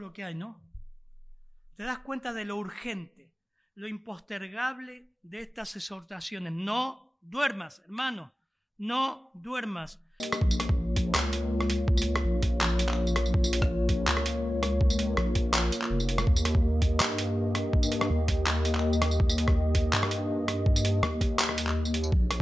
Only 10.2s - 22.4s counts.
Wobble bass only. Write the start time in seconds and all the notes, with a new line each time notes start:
10.41 A#1
11.15 C#2
12.24 A#1
13.34 A#1
14.07 C#2
15.17 A#1
15.90 F1
16.27 D#2
17.00 G2
18.10 D#2
19.20 D#2
19.93 G2
21.03 D#2
22.12 A#1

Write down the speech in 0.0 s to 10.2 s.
lo que hay, ¿no? Te das cuenta de lo urgente, lo impostergable de estas exhortaciones. No duermas, hermano, no duermas,